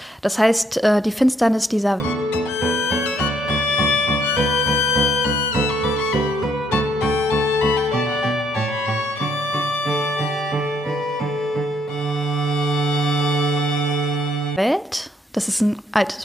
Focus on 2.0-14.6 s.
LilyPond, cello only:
\new Staff \with { instrumentName = "Cello" } { \clef bass \time 4/4 \key d \major \tempo 4 = 98 e,8 e,8 e,8 e,8 d,8 d,8 d,8 d,8 | d,8 d,8 d,8 d,8 d,8 d,8 d,8 d,8 | d,8 d,8 d,8 d,8 b,8 b,8 a,8 a,8 | d8 d8 d8 d8 d8 d8 d8 d8 |
d1 | }